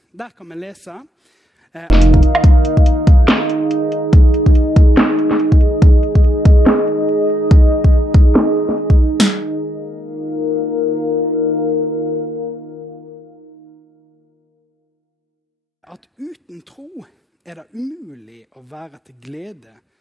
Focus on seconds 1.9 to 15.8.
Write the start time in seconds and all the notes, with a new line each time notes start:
Already playing: F1 D#4 A#4 F5
1.93 snare
2.01 closed hi-hat
2.14 kick
2.23 closed hi-hat
2.35 low woodblock
2.44 G#4 D#5, kick, closed hi-hat
2.65 closed hi-hat
2.77 kick
2.86 closed hi-hat
3.07 kick, closed hi-hat
3.28 snare, closed hi-hat
3.50 closed hi-hat
3.71 closed hi-hat
3.92 closed hi-hat
4.13 kick, closed hi-hat
4.34 closed hi-hat
4.46 kick
4.55 closed hi-hat
4.76 kick, closed hi-hat
4.97 snare, closed hi-hat
5.19 closed hi-hat
5.31 snare
5.40 closed hi-hat
5.52 kick
5.61 closed hi-hat
5.82 kick, closed hi-hat
6.03 closed hi-hat
6.15 kick
6.24 closed hi-hat
6.45 kick, closed hi-hat
6.66 snare, closed hi-hat
6.87 closed hi-hat
7.09 closed hi-hat
7.30 closed hi-hat
7.51 kick
7.72 closed hi-hat
7.84 kick
7.93 closed hi-hat
8.14 kick
8.35 snare, closed hi-hat
8.57 closed hi-hat
8.69 snare
8.78 closed hi-hat
8.90 kick
8.99 closed hi-hat
9.20 D#4 A#4 F5, snare